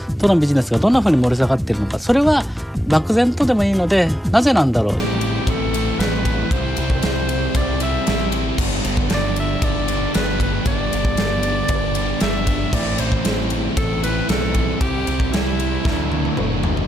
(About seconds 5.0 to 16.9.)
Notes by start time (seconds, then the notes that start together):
Already playing: A1 A2 E3 A3 C4 E4 G4
5.00 A3 C4 E4
5.21 C4 E4, ride
5.26 A3
5.47 A1 A2 E3 A3 A4, kick, ride
5.51 C4 E4
5.74 A2 E3 A3 C4 E4, ride
5.99 A1 A2 E3 A3 B4, snare, ride
6.04 C4 E4
6.25 C4 E4, kick, ride
6.30 A3
6.51 C2 C3 G3 C4 C5, kick, ride
6.56 C4 E4
6.77 C2 C4 E4, ride
6.82 G3
6.90 kick
7.02 C2 C3 G3 C4 E4, snare, ride
7.29 C4 E4, ride
7.34 G3
7.55 C2 C3 G3 D5, kick, ride
7.59 C4 E4
7.80 C3 C4 E4 E5, ride
7.86 G3
8.07 A1 C3 G3 C4 E4, snare, ride
8.32 C4 E4, ride
8.37 G3
8.58 G1 G2 D3 G3 B3, kick, crash
8.62 D4
8.84 G1 G3 B3 D4, ride
8.97 kick
9.10 G1 G2 D3 G3 B3, snare, ride
9.14 D4 D5
9.36 G3 B3 D4 E5, ride
9.62 G1 G2 D3 G3 B3 D4 D5, kick, ride
9.88 G2 D3 G3 B3 D4, ride
9.93 G3
10.14 G1 G2 D3 G3 B3 B4, snare, ride
10.19 D4
10.40 B3 D4 B4, kick, ride
10.45 G3
10.65 G1 G2 D3 G3 B3 D4 D5, kick, ride
10.91 G1 B3 D4, ride
10.95 G3
11.05 kick
11.17 G1 G2 D3 G3 B3 D4, snare, ride
11.43 B3 D4, ride
11.47 G3
11.68 G1 G2 D3 G3 B3, kick, ride
11.73 D4
11.94 G2 D3 G3 B3 D4, ride
12.19 G1 G2 D3 G3 B3 E5, snare, ride
12.23 D3 D4
12.47 G3 B3 D4, kick, ride
12.71 A1 A2 E3 A3 C4 E4 D5, kick, crash
12.97 A1 A3 C4 E4 C5, ride
13.01 E4
13.12 kick
13.23 A1 A2 E3 A3 C4 E4, snare, ride
13.50 C4 E4, ride
13.55 A3
13.76 A1 A2 E3 A3 A4, kick, ride
13.81 C4 E4
14.03 A2 E3 A3 C4 E4 B4, ride
14.07 A3
14.27 B1 A2 E3 A3 C4 A4, snare, ride
14.32 E4
14.54 C4 E4, kick, ride
14.59 A3
14.80 C2 C3 G3 C4 E4 G4, kick, ride
15.06 C2 G3 C4 E4, ride
15.20 kick
15.33 C2 C3 G3 C4 E4, snare, ride
15.59 G3 C4 E4, ride
15.85 D2 D3 F#3 A3 D4, kick, snare
16.11 F#3 A3 D4, high tom
16.25 high tom
16.37 F#1 D3 F#3 A3 D4, mid tom
16.63 A3 D4, floor tom
16.68 F#3
16.77 floor tom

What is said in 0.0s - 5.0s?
どのビジネスがどんなふうに盛り下がっているのか。それは漠然とでもいいのでなぜなんだろう。